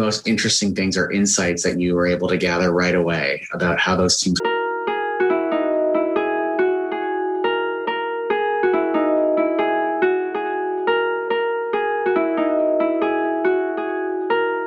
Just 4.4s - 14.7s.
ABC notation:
X:1
M:4/4
L:1/16
Q:1/4=140
K:Gbmix
V:1 name="Harp"
B4 A3 G F2 E4 F2 | A4 G3 A4- A B4 | B4 A3 G F2 E4 F2 | A4 G3 A4- A B4 |
B4 A3 G F2 E4 F2 | A4 G3 A4- A B4 |]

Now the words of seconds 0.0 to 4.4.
most interesting things or insights that you were able to gather right away about how those teams